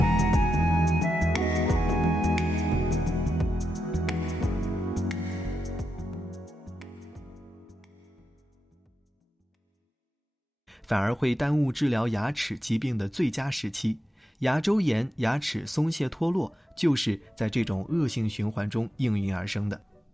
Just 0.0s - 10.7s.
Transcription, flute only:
0.01 A#5
0.35 G#5
1.03 E5
1.38 D#5 F#5
1.65 A#5
1.71 A#5
1.75 G#5

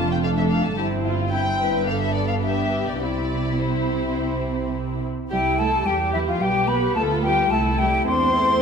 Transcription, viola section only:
Already playing: A3 D4
0.25 A3 D4
0.78 C4 E4
1.32 C4 E4
1.87 B3 D4
2.99 C4 E4
3.58 C4 E4
5.30 G3 E4
5.87 G4
6.42 B3 G4
6.97 F4
7.52 A3 E4
8.08 D4
8.35 E4

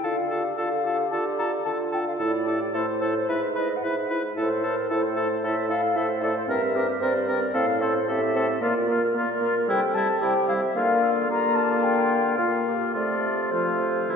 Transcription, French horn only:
0.04 F4
0.31 F4
0.58 F4
0.85 F4
1.12 F4
1.39 F4
1.66 F4
1.93 F4
2.21 E4
2.47 E4
2.75 E4
3.03 E4
3.29 E4
3.57 E4
3.84 E4
4.11 E4
4.37 E4
4.64 E4
4.91 E4
5.16 E4
5.44 E4
5.69 E4
5.96 E4
6.21 E4
6.47 C4
6.74 C4
7.01 C4
7.27 C4
7.54 C4
7.80 C4
8.09 C4
8.35 C4
8.61 A#3
8.88 A#3
9.14 A#3
9.41 A#3
9.67 G3
9.95 G3
10.22 G3
10.48 G3
10.75 A#3
11.29 A#3
12.38 A#3
12.95 A3
13.53 F3
14.09 E3

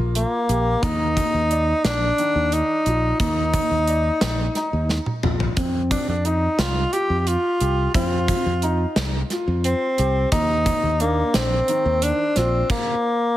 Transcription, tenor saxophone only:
0.15 A#3
0.83 D#4
1.85 D4
2.53 D#4
3.20 D#4
5.91 D4
6.09 D4
6.26 D#4
6.59 F4
6.93 G4
7.20 G4
7.27 F4
7.95 F4
9.64 C4
10.32 D#4
11.01 A#3
11.35 C4
12.02 D4
12.37 C4
12.71 A#3

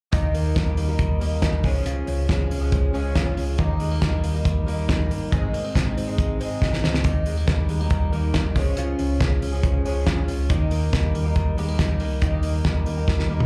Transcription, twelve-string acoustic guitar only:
0.12 D#3 A#3 D#4 G4
0.55 D#3 A#3 D#4 G4
0.88 D#3 A#3 D#4 G4
1.20 D#3 A#3 D#4 G4
1.52 A#3 D#4 G4
1.63 C#3 F3 G#3 C#4 G#4
2.27 F3 G#3 C#4 G#4
2.61 C#3 F3 G#3 C#4 G#4
2.93 C#3 F3 G#3 C#4 G#4
3.25 G#3 C#4 G#4
3.58 D#3 A#3 D#4 G4
4.02 D#3 A#3 D#4 G4
4.34 D#3 A#3 D#4 G4
4.66 D#3 A#3 D#4 G4
4.99 A#3 D#4 G4
5.31 G#2 D#3 G#3 C4 D#4 G#4
5.74 G#3 C4 D#4 G#4
6.07 G#2 D#3 G#3 C4 D#4 G#4
6.39 G#2 D#3 G#3 C4 D#4 G#4
6.71 G#3 C4 D#4 G#4
7.03 D#3 A#3 D#4 G4
7.47 D#3 A#3 D#4 G4
7.79 D#3 A#3 D#4 G4
8.12 D#3 A#3 D#4 G4
8.44 A#3 D#4 G4
8.56 C#3 F3 G#3 C#4 G#4
9.20 F3 G#3 C#4 G#4
9.52 C#3 F3 G#3 C#4 G#4
9.85 C#3 F3 G#3 C#4 G#4
10.17 G#3 C#4 G#4
10.49 D#3 A#3 D#4 G4
10.91 D#3 A#3 D#4 G4
11.24 D#3 A#3 D#4 G4
11.57 D#3 A#3 D#4 G4
11.89 A#3 D#4 G4
12.22 D#3 A#3 D#4 G4
12.64 D#3 A#3 D#4 G4
12.97 D#3 A#3 D#4 G4
13.29 D#3 A#3 D#4 G4

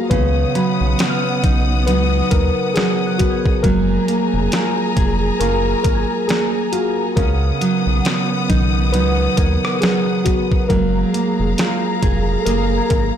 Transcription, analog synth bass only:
0.11 C#2
0.81 B1
1.44 B1
1.88 C#2
2.32 D#2
3.64 F#1
4.34 F1
4.97 F1
5.40 F#1
5.85 G#1
7.17 C#2
7.87 B1
8.50 B1
8.94 C#2
9.38 D#2
10.70 F#1
11.40 F1
12.03 F1
12.46 F#1
12.91 G#1

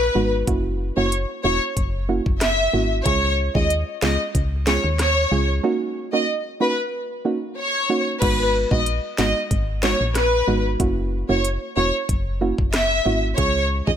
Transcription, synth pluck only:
0.15 G#3 B3 D#4 F#4
0.47 A#3 C#4 E4 F#4
0.97 A#3 C#4 E4 F#4
1.44 A#3 C#4 E4 F#4
2.08 A#3 C#4 E4 F#4
2.73 A#3 C#4 E4 F#4
3.05 G#3 C#4 F4 G#4
3.55 G#3 C#4 F4 G#4
4.02 G#3 C#4 F4 G#4
4.67 G#3 C#4 F4 G#4
5.31 G#3 C#4 F4 G#4
5.63 A#3 C#4 D#4 F#4
6.13 A#3 C#4 D#4 F#4
6.60 A#3 C#4 D#4 F#4
7.25 A#3 C#4 D#4 F#4
7.89 A#3 C#4 D#4 F#4
8.22 G#3 B3 D#4 F#4
8.71 G#3 B3 D#4 F#4
9.18 G#3 B3 D#4 F#4
9.83 G#3 B3 D#4 F#4
10.47 G#3 B3 D#4 F#4
10.80 A#3 C#4 E4 F#4
11.29 A#3 C#4 E4 F#4
11.76 A#3 C#4 E4 F#4
12.41 A#3 C#4 E4 F#4
13.05 A#3 C#4 E4 F#4
13.38 G#3 C#4 F4 G#4
13.87 G#3 C#4 F4 G#4

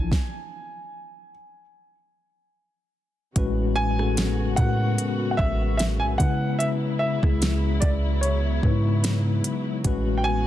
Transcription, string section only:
3.36 C#3 F#3 B3 F#4
6.19 E4
7.82 B3
9.85 C#3 B3 F#4

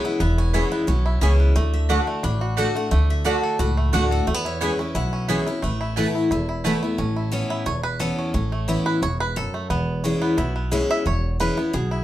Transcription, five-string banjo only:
Already playing: B3 C#4
0.04 E4
0.20 B3
0.38 C#4
0.54 E4
0.72 B3
0.88 C#4
1.06 E4
1.22 E4
1.40 B3
1.56 A3
1.89 F#4
2.07 A3
2.23 D4
2.41 F#4
2.57 A4
2.75 A3
2.91 A3
3.25 D4
3.43 A4
3.59 F#4
3.77 A3
3.93 D4
4.11 A4
4.27 A3
4.34 B3
4.45 E4
4.61 B3
4.79 C#4
4.95 E4
5.13 C#4
5.28 B3
5.46 E4
5.62 A3
5.81 E4
5.97 A3
6.15 E4
6.31 E4
6.49 E4
6.65 A3
6.83 E4
6.99 C#4
7.16 E4
7.33 A4
7.50 E4
7.66 C#5
7.83 B4
8.00 A4
8.18 C#4
8.34 C#4
8.52 A3
8.68 E4
8.86 B4
9.03 C#5
9.20 B4
9.37 A4
9.54 A3
9.70 B3
10.04 C#4
10.22 B3
10.38 E4
10.56 B3
10.72 E4
10.91 E5
11.07 C#5
11.40 B4
11.58 B3
11.74 G#4
11.91 E4

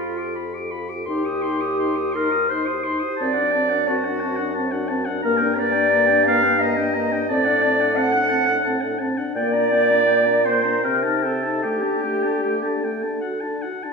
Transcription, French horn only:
0.00 F4
0.17 G4
0.36 F4
0.54 G4
0.72 F4
0.90 G4
1.07 D#4
1.25 G4
1.43 D#4
1.62 G4
1.79 D#4
1.97 G4
2.15 D#4
2.33 G4
2.51 D#4
2.68 G4
2.85 D#4
3.05 G4
3.21 C4
3.38 D4
3.55 C4
3.72 D4
3.88 C4
4.06 D4
4.22 C4
4.39 D4
4.56 C4
4.73 D4
4.91 C4
5.08 D4
5.25 A#3
5.42 D4
5.59 A#3
5.75 D4
5.93 A#3
6.09 D4
6.28 A#3
6.45 D4
6.61 A#3
6.78 D4
6.96 A#3
7.12 D4
7.30 C4
7.46 D4
7.63 C4
7.79 D4
7.96 C4
8.13 D4
8.30 C4
8.49 D4
8.66 C4
8.83 D4
9.01 C4
9.18 D4
9.37 A#3
9.55 D4
9.73 A#3
9.91 D4
10.08 A#3
10.28 D4
10.47 A#3
10.66 D4
10.84 C4
11.03 D#4
11.24 C4
11.43 D#4
11.64 A3
11.83 D4
12.04 A3
12.25 D4
12.45 A3
12.64 D4
12.83 A3
13.04 D4
13.23 F#4
13.44 D4
13.64 F#4
13.84 D4

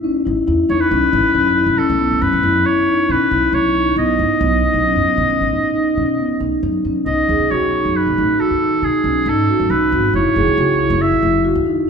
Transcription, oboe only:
0.70 C#5
0.80 B4
1.78 A4
2.22 B4
2.66 C#5
3.11 B4
3.54 C#5
3.98 D#5
7.06 D#5
7.51 C#5
7.96 B4
8.40 A4
8.84 G#4
9.28 A4
9.70 B4
10.15 C#5
11.01 E5

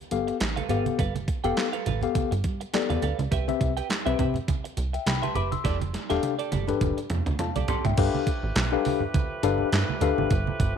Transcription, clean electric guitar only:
0.27 muted clean electric guitar stroke
0.40 muted clean electric guitar stroke
0.56 A4 B4 F5
0.69 A4 B4 F5
0.86 muted clean electric guitar stroke
0.99 A4 B4 F5
1.15 muted clean electric guitar stroke
1.28 muted clean electric guitar stroke
1.44 A4 B4 G5
1.73 A4 B4 F5
1.86 A4 B4 F5
2.02 muted clean electric guitar stroke
2.15 muted clean electric guitar stroke
2.31 muted clean electric guitar stroke
2.61 muted clean electric guitar stroke
2.74 muted clean electric guitar stroke
2.90 A4 B4 F5
3.02 A4 B4 F5
3.19 muted clean electric guitar stroke
3.31 G4 B4 E5
3.48 muted clean electric guitar stroke
3.60 muted clean electric guitar stroke
3.77 G4 B4 G5
3.90 muted clean electric guitar stroke
4.06 G4 B4 E5
4.19 G4 B4 E5
4.35 muted clean electric guitar stroke
4.48 muted clean electric guitar stroke
4.64 muted clean electric guitar stroke
4.93 muted clean electric guitar stroke
5.06 muted clean electric guitar stroke
5.22 G4 B4 E5
5.35 G4 B4 E5
5.51 muted clean electric guitar stroke
5.64 G4 A4 D5
5.80 muted clean electric guitar stroke
5.93 muted clean electric guitar stroke
6.10 G4 A4 E5
6.23 muted clean electric guitar stroke
6.39 G4 A4 D5
6.52 G4 A4 D5
6.68 muted clean electric guitar stroke
6.81 muted clean electric guitar stroke
6.97 muted clean electric guitar stroke
7.27 muted clean electric guitar stroke
7.40 muted clean electric guitar stroke
7.56 G4 A4 D5
7.68 G4 A4 D5
7.85 muted clean electric guitar stroke

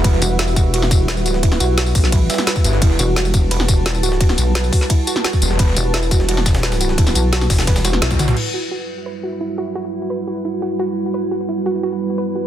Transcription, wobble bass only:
0.22 E1
1.21 D1
1.43 C1
1.60 B1
1.95 B1
2.99 E1
3.98 D1
4.20 C1
4.38 B1
5.77 E1
7.15 B1
7.50 E1

